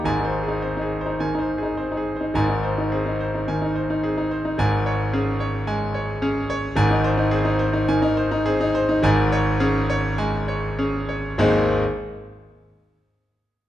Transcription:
0.04 G#1 G#2 G#5
0.20 D#4
0.25 C5
0.43 G#4
0.48 D#4
0.62 C4 C5
0.77 D#4
0.82 G#4
1.01 C5
1.06 D#4
1.20 D#3 G#5
1.35 D#4
1.39 C5
1.58 G#4
1.63 D#4
1.77 C4 C5
1.92 D#4
1.97 G#4
2.16 C5
2.21 D#4
2.34 G#1 G#2 G#5
2.49 D#4
2.63 C5
2.78 D#4
2.92 C4 G#4
3.06 D#4
3.20 C5
3.35 D#4
3.48 D#3 G#5
3.62 D#4
3.76 C5
3.90 D#4
4.03 C4 G#4
4.18 D#4
4.31 C5
4.45 D#4
4.58 G#1 G#2 G#5
4.86 C#5
5.13 C#4 G#4
5.40 C#5
5.67 G#3 G#5
5.94 C#5
6.22 C#4 G#4
6.50 C#5
6.76 G#1 G#2 G#5
6.90 D#4
7.04 C5
7.17 D#4
7.31 C4 G#4
7.45 D#4
7.59 C5
7.73 D#4
7.88 D#3 G#5
8.02 D#4
8.17 C5
8.31 D#4
8.46 C4 G#4
8.61 D#4
8.75 C5
8.89 D#4
9.03 G#1 G#2 G#5
9.32 C#5
9.60 C#4 G#4
9.90 C#5
10.18 G#3 G#5
10.48 C#5
10.79 C#4 G#4
11.09 C#5
11.38 G#1 D#2 G#3 C4 D#4 G#4

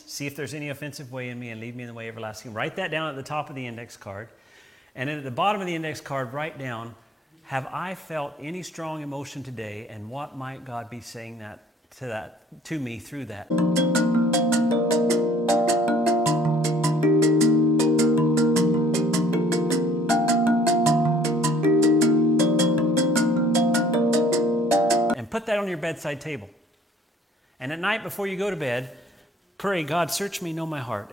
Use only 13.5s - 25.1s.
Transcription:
Already playing: F3 C5 D5
13.58 F3
13.76 C4 C5, maracas
13.95 A#3 C5, maracas
14.15 A#3
14.33 C5 F5, maracas
14.52 A#3, maracas
14.71 A#4 D5
14.91 A#4 D#5, maracas
15.10 F4 A#4, maracas
15.48 D5 F5 G5, maracas
15.68 F4 F5, maracas
15.88 A#3
16.06 F4 F5, maracas
16.26 D#3, maracas
16.45 D#3
16.65 F4 A#4, maracas
16.84 D#3, maracas
17.03 D#4 G4
17.22 D#4 A4, maracas
17.41 A#3 D#4, maracas
17.79 G4 A#4 C5, maracas
17.99 A#3 A#4, maracas
18.18 D#3
18.37 A#3 A#4, maracas
18.56 F3 A#4, maracas
18.74 F3
18.94 G4 C5, maracas
19.14 F3, maracas
19.33 F4 A4
19.52 F4 A#4, maracas
19.70 C4 A#4, maracas
20.09 A#3 F5 G5, maracas
20.28 A#3 F5, maracas
20.47 A#3
20.67 F4 F5, maracas
20.86 D#3 F5, maracas
21.05 D#3
21.25 F4 A#4, maracas
21.44 D#3, maracas
21.63 D#4 G4
21.83 D#4 A4, maracas
22.02 A#3 F4, maracas
22.39 F3 C5 D5, maracas
22.59 F3 C5, maracas
22.78 F3
22.97 C4 C5, maracas
23.16 A#3 C5, maracas
23.37 A#3
23.55 C5 F5, maracas
23.74 A#3, maracas
23.93 A#4 D5
24.13 A#4 D#5, maracas
24.32 F4 A#4, maracas
24.71 D5 F5 G5, maracas
24.90 F4 F5, maracas
25.10 A#3

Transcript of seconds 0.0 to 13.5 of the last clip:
See if there's any offensive way in me, and lead me in the way everlasting. Write that down at the top of the index card. And then at the bottom of the index card, write down Have I felt any strong emotion today, and what might God be saying that to, that, to me through that?